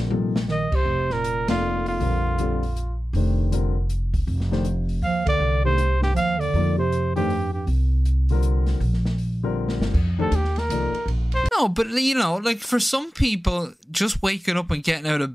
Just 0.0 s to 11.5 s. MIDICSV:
0, 0, Header, 1, 7, 480
1, 0, Start_track
1, 0, Tempo, 377834
1, 1099, Time_signature, 3, 2, 24, 8
1, 14592, End_track
2, 0, Start_track
2, 0, Title_t, "Trumpet"
2, 0, Program_c, 0, 56
2, 646, Note_on_c, 0, 75, 87
2, 956, Note_on_c, 0, 72, 89
2, 975, Note_off_c, 0, 75, 0
2, 1429, Note_on_c, 0, 70, 97
2, 1448, Note_off_c, 0, 72, 0
2, 1895, Note_off_c, 0, 70, 0
2, 1901, Note_on_c, 0, 65, 89
2, 2339, Note_off_c, 0, 65, 0
2, 2392, Note_on_c, 0, 65, 85
2, 3767, Note_off_c, 0, 65, 0
2, 6392, Note_on_c, 0, 77, 86
2, 6669, Note_off_c, 0, 77, 0
2, 6712, Note_on_c, 0, 74, 93
2, 7146, Note_off_c, 0, 74, 0
2, 7181, Note_on_c, 0, 72, 90
2, 7620, Note_off_c, 0, 72, 0
2, 7664, Note_on_c, 0, 67, 81
2, 7821, Note_off_c, 0, 67, 0
2, 7830, Note_on_c, 0, 77, 99
2, 8132, Note_on_c, 0, 74, 86
2, 8151, Note_off_c, 0, 77, 0
2, 8609, Note_off_c, 0, 74, 0
2, 8628, Note_on_c, 0, 72, 83
2, 9064, Note_off_c, 0, 72, 0
2, 9095, Note_on_c, 0, 67, 87
2, 9538, Note_off_c, 0, 67, 0
2, 9574, Note_on_c, 0, 67, 61
2, 9736, Note_off_c, 0, 67, 0
2, 12966, Note_on_c, 0, 69, 85
2, 13153, Note_on_c, 0, 67, 77
2, 13172, Note_off_c, 0, 69, 0
2, 13448, Note_on_c, 0, 70, 88
2, 13467, Note_off_c, 0, 67, 0
2, 14084, Note_off_c, 0, 70, 0
2, 14417, Note_on_c, 0, 72, 97
2, 14592, Note_off_c, 0, 72, 0
2, 14592, End_track
3, 0, Start_track
3, 0, Title_t, "Grand piano"
3, 0, Program_c, 1, 0
3, 0, Note_on_c, 1, 50, 48
3, 0, Note_on_c, 1, 55, 46
3, 0, Note_on_c, 1, 60, 48
3, 0, Note_on_c, 1, 65, 40
3, 0, Note_on_c, 1, 70, 48
3, 128, Note_off_c, 1, 50, 0
3, 129, Note_off_c, 1, 55, 0
3, 131, Note_off_c, 1, 60, 0
3, 133, Note_off_c, 1, 65, 0
3, 137, Note_off_c, 1, 70, 0
3, 137, Note_on_c, 1, 48, 55
3, 137, Note_on_c, 1, 53, 52
3, 143, Note_on_c, 1, 58, 50
3, 150, Note_on_c, 1, 63, 53
3, 152, Note_on_c, 1, 69, 60
3, 410, Note_off_c, 1, 48, 0
3, 410, Note_off_c, 1, 53, 0
3, 413, Note_off_c, 1, 58, 0
3, 416, Note_off_c, 1, 63, 0
3, 417, Note_off_c, 1, 69, 0
3, 1881, Note_on_c, 1, 53, 63
3, 1887, Note_on_c, 1, 58, 54
3, 1892, Note_on_c, 1, 63, 57
3, 1898, Note_on_c, 1, 69, 61
3, 1903, Note_on_c, 1, 74, 67
3, 2503, Note_off_c, 1, 53, 0
3, 2506, Note_off_c, 1, 58, 0
3, 2509, Note_off_c, 1, 63, 0
3, 2512, Note_off_c, 1, 69, 0
3, 2515, Note_off_c, 1, 74, 0
3, 2546, Note_on_c, 1, 50, 52
3, 2554, Note_on_c, 1, 55, 48
3, 2560, Note_on_c, 1, 60, 42
3, 2565, Note_on_c, 1, 70, 54
3, 2566, Note_on_c, 1, 65, 42
3, 3005, Note_off_c, 1, 50, 0
3, 3009, Note_off_c, 1, 55, 0
3, 3012, Note_off_c, 1, 60, 0
3, 3015, Note_off_c, 1, 65, 0
3, 3015, Note_off_c, 1, 70, 0
3, 3036, Note_on_c, 1, 50, 53
3, 3042, Note_on_c, 1, 60, 52
3, 3047, Note_on_c, 1, 55, 50
3, 3051, Note_on_c, 1, 65, 48
3, 3052, Note_on_c, 1, 69, 62
3, 3300, Note_off_c, 1, 50, 0
3, 3304, Note_off_c, 1, 60, 0
3, 3306, Note_off_c, 1, 55, 0
3, 3308, Note_off_c, 1, 65, 0
3, 3308, Note_off_c, 1, 69, 0
3, 4008, Note_on_c, 1, 51, 54
3, 4009, Note_on_c, 1, 57, 50
3, 4013, Note_on_c, 1, 62, 48
3, 4017, Note_on_c, 1, 67, 46
3, 4022, Note_on_c, 1, 72, 55
3, 4457, Note_off_c, 1, 51, 0
3, 4457, Note_off_c, 1, 57, 0
3, 4459, Note_off_c, 1, 62, 0
3, 4462, Note_off_c, 1, 67, 0
3, 4464, Note_off_c, 1, 72, 0
3, 4472, Note_on_c, 1, 50, 59
3, 4474, Note_on_c, 1, 55, 51
3, 4483, Note_on_c, 1, 65, 52
3, 4485, Note_on_c, 1, 60, 54
3, 4489, Note_on_c, 1, 70, 59
3, 4739, Note_off_c, 1, 50, 0
3, 4740, Note_off_c, 1, 55, 0
3, 4745, Note_off_c, 1, 60, 0
3, 4745, Note_off_c, 1, 65, 0
3, 4747, Note_off_c, 1, 70, 0
3, 5737, Note_on_c, 1, 51, 60
3, 5742, Note_on_c, 1, 62, 53
3, 5745, Note_on_c, 1, 57, 53
3, 5747, Note_on_c, 1, 67, 56
3, 5755, Note_on_c, 1, 72, 70
3, 5891, Note_off_c, 1, 51, 0
3, 5893, Note_off_c, 1, 62, 0
3, 5894, Note_off_c, 1, 57, 0
3, 5896, Note_off_c, 1, 67, 0
3, 5900, Note_off_c, 1, 72, 0
3, 7179, Note_on_c, 1, 51, 52
3, 7184, Note_on_c, 1, 62, 50
3, 7190, Note_on_c, 1, 57, 46
3, 7195, Note_on_c, 1, 67, 51
3, 7200, Note_on_c, 1, 72, 57
3, 7332, Note_off_c, 1, 51, 0
3, 7334, Note_off_c, 1, 62, 0
3, 7338, Note_off_c, 1, 57, 0
3, 7340, Note_off_c, 1, 67, 0
3, 7343, Note_off_c, 1, 72, 0
3, 8323, Note_on_c, 1, 53, 53
3, 8324, Note_on_c, 1, 58, 48
3, 8329, Note_on_c, 1, 63, 51
3, 8331, Note_on_c, 1, 69, 50
3, 8335, Note_on_c, 1, 74, 60
3, 8585, Note_off_c, 1, 53, 0
3, 8586, Note_off_c, 1, 58, 0
3, 8589, Note_off_c, 1, 63, 0
3, 8590, Note_off_c, 1, 69, 0
3, 8592, Note_off_c, 1, 74, 0
3, 9098, Note_on_c, 1, 51, 66
3, 9104, Note_on_c, 1, 57, 56
3, 9107, Note_on_c, 1, 62, 59
3, 9111, Note_on_c, 1, 67, 60
3, 9118, Note_on_c, 1, 72, 69
3, 9252, Note_off_c, 1, 51, 0
3, 9255, Note_off_c, 1, 57, 0
3, 9257, Note_off_c, 1, 62, 0
3, 9259, Note_off_c, 1, 67, 0
3, 9262, Note_off_c, 1, 72, 0
3, 10551, Note_on_c, 1, 50, 61
3, 10551, Note_on_c, 1, 55, 53
3, 10563, Note_on_c, 1, 65, 52
3, 10566, Note_on_c, 1, 60, 53
3, 10571, Note_on_c, 1, 70, 68
3, 11161, Note_off_c, 1, 50, 0
3, 11161, Note_off_c, 1, 55, 0
3, 11167, Note_off_c, 1, 65, 0
3, 11169, Note_off_c, 1, 60, 0
3, 11171, Note_off_c, 1, 70, 0
3, 11985, Note_on_c, 1, 50, 60
3, 11986, Note_on_c, 1, 55, 59
3, 11988, Note_on_c, 1, 60, 61
3, 11994, Note_on_c, 1, 65, 58
3, 11999, Note_on_c, 1, 70, 70
3, 12598, Note_off_c, 1, 50, 0
3, 12599, Note_off_c, 1, 55, 0
3, 12599, Note_off_c, 1, 60, 0
3, 12602, Note_off_c, 1, 65, 0
3, 12605, Note_off_c, 1, 70, 0
3, 12939, Note_on_c, 1, 51, 68
3, 12948, Note_on_c, 1, 57, 54
3, 12948, Note_on_c, 1, 62, 67
3, 12954, Note_on_c, 1, 72, 66
3, 12955, Note_on_c, 1, 67, 61
3, 13092, Note_off_c, 1, 51, 0
3, 13097, Note_off_c, 1, 57, 0
3, 13097, Note_off_c, 1, 62, 0
3, 13100, Note_off_c, 1, 72, 0
3, 13101, Note_off_c, 1, 67, 0
3, 13604, Note_on_c, 1, 53, 55
3, 13604, Note_on_c, 1, 58, 47
3, 13611, Note_on_c, 1, 63, 51
3, 13617, Note_on_c, 1, 69, 52
3, 13618, Note_on_c, 1, 74, 55
3, 13866, Note_off_c, 1, 53, 0
3, 13866, Note_off_c, 1, 58, 0
3, 13870, Note_off_c, 1, 63, 0
3, 13872, Note_off_c, 1, 69, 0
3, 13873, Note_off_c, 1, 74, 0
3, 14592, End_track
4, 0, Start_track
4, 0, Title_t, "Bass clarinet"
4, 0, Program_c, 2, 71
4, 616, Note_on_c, 2, 51, 78
4, 917, Note_on_c, 2, 48, 80
4, 936, Note_off_c, 2, 51, 0
4, 1415, Note_on_c, 2, 46, 76
4, 1434, Note_off_c, 2, 48, 0
4, 1880, Note_off_c, 2, 46, 0
4, 1887, Note_on_c, 2, 41, 75
4, 2331, Note_off_c, 2, 41, 0
4, 2375, Note_on_c, 2, 41, 72
4, 3759, Note_off_c, 2, 41, 0
4, 6381, Note_on_c, 2, 53, 80
4, 6663, Note_off_c, 2, 53, 0
4, 6680, Note_on_c, 2, 50, 77
4, 7129, Note_off_c, 2, 50, 0
4, 7160, Note_on_c, 2, 48, 71
4, 7609, Note_off_c, 2, 48, 0
4, 7625, Note_on_c, 2, 43, 64
4, 7792, Note_off_c, 2, 43, 0
4, 7800, Note_on_c, 2, 53, 80
4, 8105, Note_on_c, 2, 50, 80
4, 8124, Note_off_c, 2, 53, 0
4, 8586, Note_off_c, 2, 50, 0
4, 8593, Note_on_c, 2, 48, 75
4, 9046, Note_off_c, 2, 48, 0
4, 9087, Note_on_c, 2, 43, 76
4, 9534, Note_off_c, 2, 43, 0
4, 9557, Note_on_c, 2, 43, 57
4, 9726, Note_off_c, 2, 43, 0
4, 14592, End_track
5, 0, Start_track
5, 0, Title_t, "Upright bass"
5, 0, Program_c, 3, 32
5, 0, Note_on_c, 3, 34, 82
5, 865, Note_off_c, 3, 34, 0
5, 913, Note_on_c, 3, 36, 62
5, 1074, Note_off_c, 3, 36, 0
5, 1082, Note_on_c, 3, 29, 81
5, 2480, Note_off_c, 3, 29, 0
5, 2541, Note_on_c, 3, 34, 78
5, 3930, Note_off_c, 3, 34, 0
5, 3980, Note_on_c, 3, 29, 87
5, 5371, Note_off_c, 3, 29, 0
5, 5428, Note_on_c, 3, 29, 83
5, 6335, Note_off_c, 3, 29, 0
5, 6374, Note_on_c, 3, 39, 74
5, 6825, Note_off_c, 3, 39, 0
5, 6859, Note_on_c, 3, 36, 79
5, 7770, Note_off_c, 3, 36, 0
5, 7828, Note_on_c, 3, 39, 75
5, 8272, Note_off_c, 3, 39, 0
5, 8302, Note_on_c, 3, 41, 80
5, 9693, Note_off_c, 3, 41, 0
5, 9743, Note_on_c, 3, 36, 80
5, 11133, Note_off_c, 3, 36, 0
5, 11183, Note_on_c, 3, 34, 88
5, 12396, Note_off_c, 3, 34, 0
5, 12442, Note_on_c, 3, 31, 55
5, 12609, Note_off_c, 3, 31, 0
5, 12624, Note_on_c, 3, 41, 79
5, 13090, Note_off_c, 3, 41, 0
5, 13102, Note_on_c, 3, 39, 91
5, 13568, Note_off_c, 3, 39, 0
5, 13584, Note_on_c, 3, 36, 81
5, 13865, Note_off_c, 3, 36, 0
5, 14047, Note_on_c, 3, 34, 80
5, 14520, Note_off_c, 3, 34, 0
5, 14528, Note_on_c, 3, 33, 94
5, 14592, Note_off_c, 3, 33, 0
5, 14592, End_track
6, 0, Start_track
6, 0, Title_t, "Muted upright bass strokes"
6, 13878, Note_on_c, 9, 29, 36
6, 14005, Note_off_c, 9, 29, 0
6, 14592, End_track
7, 0, Start_track
7, 0, Title_t, "Drums"
7, 134, Note_on_c, 9, 48, 59
7, 261, Note_off_c, 9, 48, 0
7, 454, Note_on_c, 9, 38, 86
7, 581, Note_off_c, 9, 38, 0
7, 614, Note_on_c, 9, 38, 47
7, 741, Note_off_c, 9, 38, 0
7, 916, Note_on_c, 9, 36, 75
7, 916, Note_on_c, 9, 49, 65
7, 1043, Note_off_c, 9, 36, 0
7, 1043, Note_off_c, 9, 49, 0
7, 1398, Note_on_c, 9, 38, 34
7, 1525, Note_off_c, 9, 38, 0
7, 1579, Note_on_c, 9, 42, 54
7, 1706, Note_off_c, 9, 42, 0
7, 1883, Note_on_c, 9, 51, 68
7, 1885, Note_on_c, 9, 38, 77
7, 2010, Note_off_c, 9, 51, 0
7, 2012, Note_off_c, 9, 38, 0
7, 2364, Note_on_c, 9, 46, 38
7, 2491, Note_off_c, 9, 46, 0
7, 2547, Note_on_c, 9, 46, 43
7, 2674, Note_off_c, 9, 46, 0
7, 3029, Note_on_c, 9, 42, 49
7, 3156, Note_off_c, 9, 42, 0
7, 3342, Note_on_c, 9, 46, 39
7, 3469, Note_off_c, 9, 46, 0
7, 3511, Note_on_c, 9, 42, 49
7, 3638, Note_off_c, 9, 42, 0
7, 3997, Note_on_c, 9, 46, 44
7, 4124, Note_off_c, 9, 46, 0
7, 4477, Note_on_c, 9, 42, 53
7, 4604, Note_off_c, 9, 42, 0
7, 4949, Note_on_c, 9, 42, 48
7, 5076, Note_off_c, 9, 42, 0
7, 5255, Note_on_c, 9, 36, 63
7, 5257, Note_on_c, 9, 46, 39
7, 5382, Note_off_c, 9, 36, 0
7, 5384, Note_off_c, 9, 46, 0
7, 5432, Note_on_c, 9, 46, 40
7, 5559, Note_off_c, 9, 46, 0
7, 5596, Note_on_c, 9, 38, 30
7, 5724, Note_off_c, 9, 38, 0
7, 5747, Note_on_c, 9, 38, 42
7, 5874, Note_off_c, 9, 38, 0
7, 5902, Note_on_c, 9, 42, 51
7, 6029, Note_off_c, 9, 42, 0
7, 6210, Note_on_c, 9, 46, 35
7, 6337, Note_off_c, 9, 46, 0
7, 6384, Note_on_c, 9, 46, 40
7, 6511, Note_off_c, 9, 46, 0
7, 6690, Note_on_c, 9, 51, 66
7, 6692, Note_on_c, 9, 36, 89
7, 6817, Note_off_c, 9, 51, 0
7, 6819, Note_off_c, 9, 36, 0
7, 7343, Note_on_c, 9, 42, 50
7, 7470, Note_off_c, 9, 42, 0
7, 7653, Note_on_c, 9, 38, 48
7, 7780, Note_off_c, 9, 38, 0
7, 7831, Note_on_c, 9, 42, 48
7, 7958, Note_off_c, 9, 42, 0
7, 8140, Note_on_c, 9, 46, 37
7, 8267, Note_off_c, 9, 46, 0
7, 8312, Note_on_c, 9, 46, 35
7, 8439, Note_off_c, 9, 46, 0
7, 8795, Note_on_c, 9, 42, 48
7, 8922, Note_off_c, 9, 42, 0
7, 9101, Note_on_c, 9, 46, 41
7, 9228, Note_off_c, 9, 46, 0
7, 9275, Note_on_c, 9, 46, 43
7, 9402, Note_off_c, 9, 46, 0
7, 9747, Note_on_c, 9, 46, 39
7, 9874, Note_off_c, 9, 46, 0
7, 10232, Note_on_c, 9, 42, 54
7, 10359, Note_off_c, 9, 42, 0
7, 10531, Note_on_c, 9, 46, 39
7, 10658, Note_off_c, 9, 46, 0
7, 10704, Note_on_c, 9, 42, 53
7, 10831, Note_off_c, 9, 42, 0
7, 11007, Note_on_c, 9, 46, 36
7, 11010, Note_on_c, 9, 38, 37
7, 11134, Note_off_c, 9, 46, 0
7, 11137, Note_off_c, 9, 38, 0
7, 11192, Note_on_c, 9, 46, 41
7, 11319, Note_off_c, 9, 46, 0
7, 11351, Note_on_c, 9, 38, 26
7, 11478, Note_off_c, 9, 38, 0
7, 11503, Note_on_c, 9, 38, 44
7, 11630, Note_off_c, 9, 38, 0
7, 11664, Note_on_c, 9, 46, 42
7, 11791, Note_off_c, 9, 46, 0
7, 12306, Note_on_c, 9, 38, 56
7, 12433, Note_off_c, 9, 38, 0
7, 12470, Note_on_c, 9, 38, 72
7, 12597, Note_off_c, 9, 38, 0
7, 12627, Note_on_c, 9, 36, 67
7, 12631, Note_on_c, 9, 49, 69
7, 12754, Note_off_c, 9, 36, 0
7, 12758, Note_off_c, 9, 49, 0
7, 13106, Note_on_c, 9, 44, 49
7, 13106, Note_on_c, 9, 51, 64
7, 13233, Note_off_c, 9, 44, 0
7, 13233, Note_off_c, 9, 51, 0
7, 13268, Note_on_c, 9, 38, 27
7, 13395, Note_off_c, 9, 38, 0
7, 13414, Note_on_c, 9, 51, 45
7, 13437, Note_on_c, 9, 38, 44
7, 13541, Note_off_c, 9, 51, 0
7, 13564, Note_off_c, 9, 38, 0
7, 13595, Note_on_c, 9, 44, 57
7, 13595, Note_on_c, 9, 51, 67
7, 13722, Note_off_c, 9, 44, 0
7, 13722, Note_off_c, 9, 51, 0
7, 13904, Note_on_c, 9, 51, 47
7, 14031, Note_off_c, 9, 51, 0
7, 14077, Note_on_c, 9, 51, 56
7, 14204, Note_off_c, 9, 51, 0
7, 14379, Note_on_c, 9, 51, 47
7, 14506, Note_off_c, 9, 51, 0
7, 14552, Note_on_c, 9, 44, 51
7, 14552, Note_on_c, 9, 51, 73
7, 14592, Note_off_c, 9, 44, 0
7, 14592, Note_off_c, 9, 51, 0
7, 14592, End_track
0, 0, End_of_file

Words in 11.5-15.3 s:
No, but you know, like for some people, just waking up and getting out of